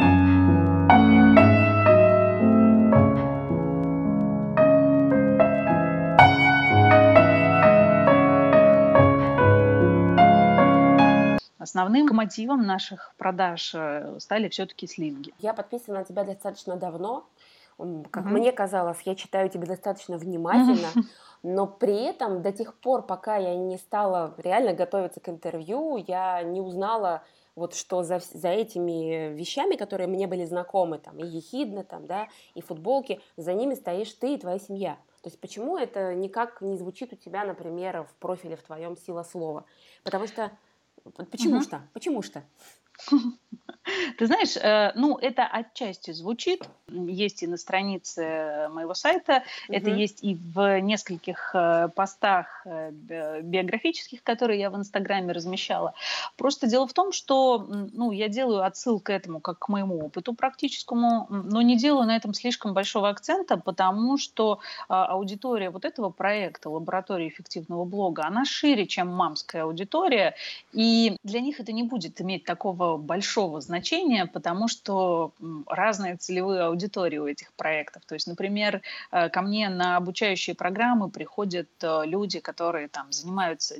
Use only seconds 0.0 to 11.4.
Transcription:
<<
  \new Staff \with { instrumentName = "Grand piano" } { \time 12/8 \key cis \minor \tempo 4. = 42 gis''4 fis''8 e''8 dis''4 cis''4. dis''8 bis'16 e''16 gis''8 | fis''8. dis''16 e''8 dis''8 cis''8 dis''8 cis''8 b'4 eis''8 cis''8 gis''8 | }
  \new Staff \with { instrumentName = "Grand piano" } { \clef bass \time 12/8 \key cis \minor fis,8 e8 <a cis'>8 gis,8 fis8 <a bis>8 cis,8 e8 gis8 cis'8 gis8 e8 | cis,8 gis,8 e8 gis8 cis'8 gis8 cis,8 gis,8 eis8 gis8 cis'8 gis8 | }
>>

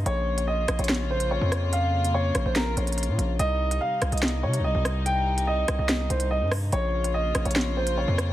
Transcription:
<<
  \new Staff \with { instrumentName = "Grand piano" } { \time 4/4 \key bes \dorian \tempo 4 = 144 des''4 ees''8. des''8. c''8 des''4 | f''4 des''8. c''16 bes'8 des''4. | ees''4 f''8. ees''8. des''8 ees''4 | g''4 ees''8. ees''8. c''8 ees''8 r8 |
des''4 ees''8. des''8. c''8 des''4 | }
  \new Staff \with { instrumentName = "String section" } { \time 4/4 \key bes \dorian <des bes f'>1~ | <des bes f'>1 | <c g ees'>1~ | <c g ees'>1 |
<des bes f'>1 | }
  \new Staff \with { instrumentName = "808-style bass" } { \clef bass \time 4/4 \key bes \dorian bes,,4. bes,,16 bes,,4. f,8.~ | f,4. bes,,16 bes,,8. bes,,8. bes,16 bes,,8 | c,4 r8 c,16 c,8. c16. c,16. c,8.~ | c,4. c,16 c,8. c,8. g,8. |
bes,,4. bes,,16 bes,,4. f,8. | }
  \new DrumStaff \with { instrumentName = "Drums" } \drummode { \time 4/4 hh8. hh16 r8 <hh ss>16 hh32 hh32 <hh sn>32 hh8 r32 hh16 r8 <hh ss>8 | hh8. hh16 r8 <hh ss>8 <hh sn>8 hh16 hh32 hh32 hh32 hh16. hh8 | hh8. hh16 r8 <hh ss>16 hh32 hh32 <hh sn>32 hh8 r32 hh16 r8 <hh ss>8 | hh8. hh16 r8 <hh ss>8 <hh sn>8 hh16 hh16 r8 <hho ss>8 |
hh8. hh16 r8 <hh ss>16 hh32 hh32 <hh sn>32 hh8 r32 hh16 r8 <hh ss>8 | }
>>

